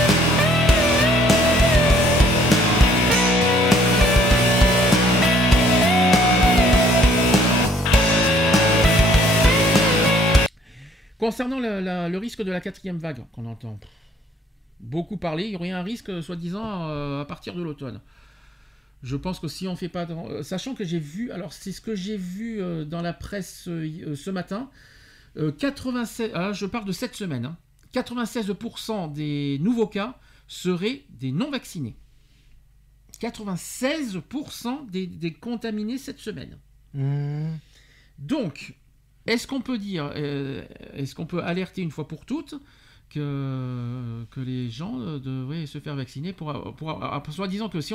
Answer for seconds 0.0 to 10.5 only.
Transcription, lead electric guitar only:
0.39 E5
0.83 D5
0.98 E5
1.78 D5
3.10 B4
3.93 B4
4.00 D5
5.22 E5
5.82 F#5
6.62 E5
7.94 C#5
8.85 E5
9.45 C#5
9.92 B4
10.05 C#5

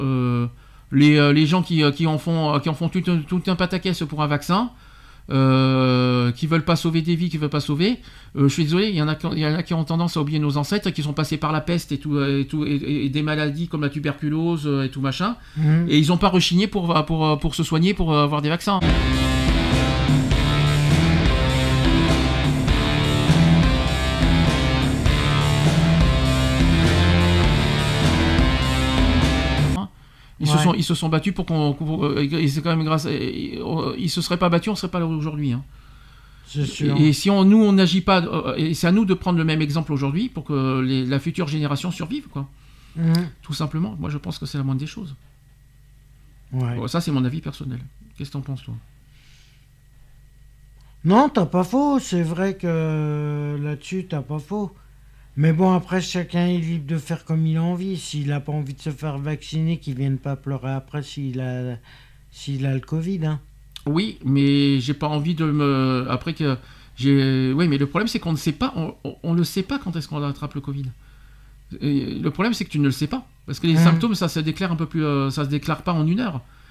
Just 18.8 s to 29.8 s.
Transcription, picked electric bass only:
18.89 C2
19.48 E1
19.72 C2
20.06 D1
20.31 D1
20.89 E1
21.25 C2
21.85 E1
22.08 C2
22.45 D1
22.68 D1
23.27 E1
23.63 C2
24.22 E1
24.45 C2
24.79 D1
25.06 D1
25.64 E1
26.00 C2
26.60 E1
26.83 F1
27.44 D1
28.02 E1
28.38 C2
28.98 E1
29.21 C2
29.58 D1

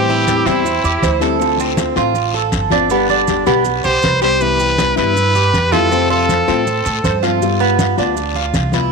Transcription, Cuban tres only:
0.10 E4
0.47 C4
0.85 G4
1.03 C5
1.22 A4
1.60 C4
1.97 F4
2.34 A4
2.72 D4
2.91 B3
3.10 D4
3.47 B3
3.85 G4
4.04 B4
4.22 G4
4.97 E4
5.35 G4
5.72 F4
5.91 C4
6.10 F4
6.48 C4
6.86 A4
7.05 C5
7.23 F4
7.60 B3
7.98 D4
8.36 F4
8.74 E4

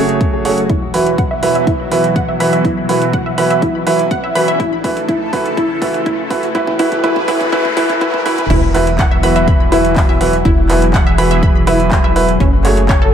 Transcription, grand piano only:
Already playing: A3 C#4 F#4 G#4 C#5
0.45 A3 C#4 F#4 G#4 C#5
0.94 E3 E4 F#4 B4
1.43 E3 E4 F#4 B4
1.91 E3 E4 F#4 B4
2.40 E3 E4 F#4 B4
2.89 E3 E4 F#4 B4
3.38 E3 E4 F#4 B4
3.87 E3 E4 F#4 B4
4.35 E3 E4 F#4 B4
4.84 E3 E4 F#4 B4
5.33 E3 E4 F#4 B4
5.82 E3 E4 F#4 B4
6.30 E3 E4 F#4 B4
6.55 E3 E4 F#4 B4
6.79 E3 E4 F#4 B4
7.04 E3 E4 F#4 B4
7.28 E3 E4 F#4 B4
7.52 E3 E4 F#4 B4
7.77 E3 E4 F#4 B4
8.01 E3 E4 F#4 B4
8.26 E3 E4 F#4 B4
8.74 E3 E4 F#4 B4
9.23 E3 E4 F#4 B4
9.72 E3 E4 F#4 B4
10.21 E3 E4 F#4 B4
10.70 E3 E4 F#4 B4
11.18 E3 E4 F#4 B4
11.67 E3 E4 F#4 B4
12.16 E4 F#4 B4
12.65 A3 C#4 F#4 G#4 C#5

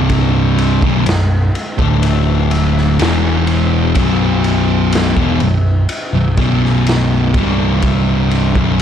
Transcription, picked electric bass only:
Already playing: C1
0.82 B0
1.08 B0
1.79 D1
3.00 E1
3.96 B0
5.17 E1
5.41 B0
6.13 B0
6.37 B0
7.34 C1
8.55 B0

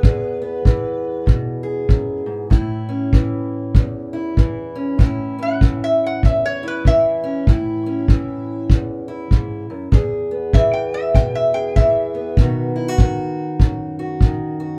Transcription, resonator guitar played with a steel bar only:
Already playing: B4
5.43 F#5
5.84 E5
6.06 F#5
6.25 E5
6.46 C#5
6.68 B4
6.87 E5
10.54 E5
10.73 G5
10.94 E5
11.15 G5
11.35 E5
11.54 G5
11.76 E5

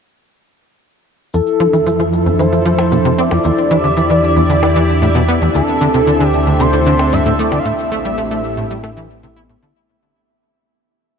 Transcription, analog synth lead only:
1.34 A4
2.39 C5
3.19 D5
5.55 A4
6.26 G4
6.61 C5
7.13 E5
7.39 D5
7.59 F5
7.66 E5

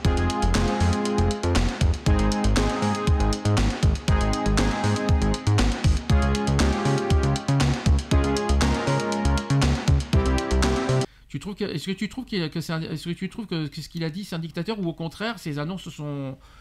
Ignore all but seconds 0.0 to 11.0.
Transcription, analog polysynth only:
0.05 G#3 C4 F4 G#4
0.55 G#3 C4 F4 G#4
2.06 G#3 C4 D#4 G#4
2.57 G#3 C4 D#4 G#4
4.08 G#3 C4 D#4 G#4
4.58 G#3 C4 D#4 G#4
6.10 G#3 C#4 F4 G#4
6.60 G#3 C#4 F4 G4
8.11 G#3 C#4 F4 G#4
8.62 G#3 C#4 F4 A#4
10.13 G3 C4 E4 G4
10.63 G3 C4 E4 G4

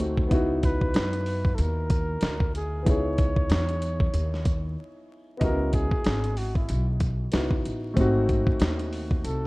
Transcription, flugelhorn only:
0.65 B4
1.55 A4
1.61 A#4
2.56 G#4
2.89 C#5
5.43 A#4
5.74 G#4
6.37 F#4
6.55 E4
9.24 A4

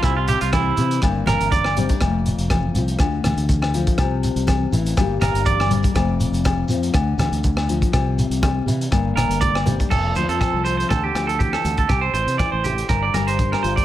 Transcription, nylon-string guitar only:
0.04 C3 C4
0.78 E3 C4
1.03 G2 A#3
1.77 G3 C4
1.91 D4
2.03 F2 A3
2.76 F3 C4
3.01 D3 A3
3.74 F3 D4
3.99 C3 C4
4.72 E3 E4
4.98 G2 G3 A#3 D4 G4
5.69 G3 C4
5.83 D4
5.94 F2 A3 C4 A4, muted nylon-string guitar stroke
6.68 F3 C4
6.93 D3 A3
7.68 F3 D4
7.92 C3 C4
8.67 E3 E4
8.91 G2 A#3
9.66 G3 C4
9.79 D4
9.91 F2
10.17 F3
10.42 C4
10.65 A4
10.90 D3
11.15 F3
11.39 E3
11.64 D3
11.89 C3
12.14 E3
12.41 E4
12.65 A4
12.89 G2
13.15 G3
13.39 D4
13.63 F4
13.77 G4

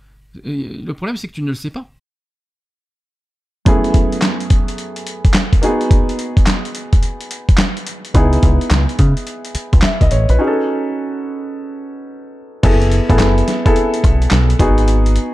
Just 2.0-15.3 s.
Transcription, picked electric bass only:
8.15 C#2
8.43 C#2
8.71 C#2
8.99 C#3
9.55 muted picked electric bass stroke
9.73 C#2
10.01 C#2
10.11 A1
10.29 A#1
12.64 F#1
13.10 A1
13.20 F#1
14.04 B1
14.32 B1
14.60 G#1

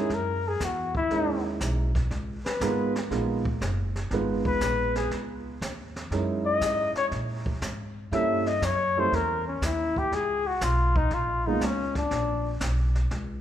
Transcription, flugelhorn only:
Already playing: G#4
0.14 A#4
0.48 G#4
0.65 F#4
0.97 E4
2.46 B4
2.97 G#4
4.47 B4
4.97 G#4
6.46 D#5
6.98 C#5
8.14 E5
8.47 D#5
8.65 C#5
9.00 C5
9.15 A#4
9.47 C#4
9.65 E4
9.99 G4
10.15 G#4
10.47 F#4
10.64 F4
10.97 D#4
11.14 F4
11.47 D#4
11.65 C#4
11.98 D4

